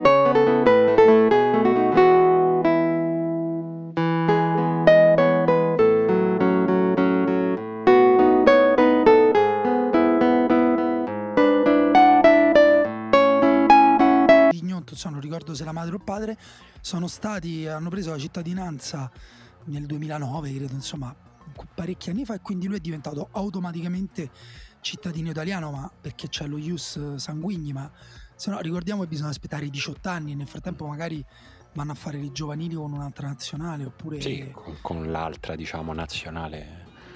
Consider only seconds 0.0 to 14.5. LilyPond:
\new Staff \with { instrumentName = "Nylon-string guitar" } { \time 3/4 \key e \major \tempo 4 = 101 << { cis''8 a'8 b'8 a'8 gis'8 fis'8 | fis'4 e'4. r8 | r8 gis'4 dis''8 cis''8 b'8 | a'2~ a'8 r8 |
r8 fis'4 cis''8 b'8 a'8 | gis'2~ gis'8 r8 | \key a \major r8 b'4 fis''8 e''8 d''8 | r8 cis''4 gis''8 fis''8 e''8 | } \\ { \tuplet 3/2 { cis8 b8 <b e'>8 a,8 a8 <a e'>8 b,8 a8 <a dis'>8 } | <e gis b>2. | e8 gis8 <gis b>8 gis8 <gis b>8 gis8 | a,8 fis8 <fis cis'>8 fis8 <fis cis'>8 fis8 |
a,8 b8 <b dis'>8 b8 <b dis'>8 b8 | gis,8 b8 <b e'>8 b8 <b e'>8 b8 | gis,8 d'8 <d' e'>8 d'8 <d' e'>8 d'8 | a,8 cis'8 <cis' e'>8 cis'8 <cis' e'>8 cis'8 | } >> }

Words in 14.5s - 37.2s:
di Gnonto, non ricordo se la madre o il padre, sono stati, hanno preso la cittadinanza nel 2009, credo, insomma, parecchi anni fa e quindi lui è diventato automaticamente cittadino italiano, ma perché c'è lo Ius Sanguigni, ma se no ricordiamo che bisogna aspettare i 18 anni e nel frattempo magari vanno a fare i giovanili con un'altra nazionale oppure... Sì, con, con l'altra diciamo nazionale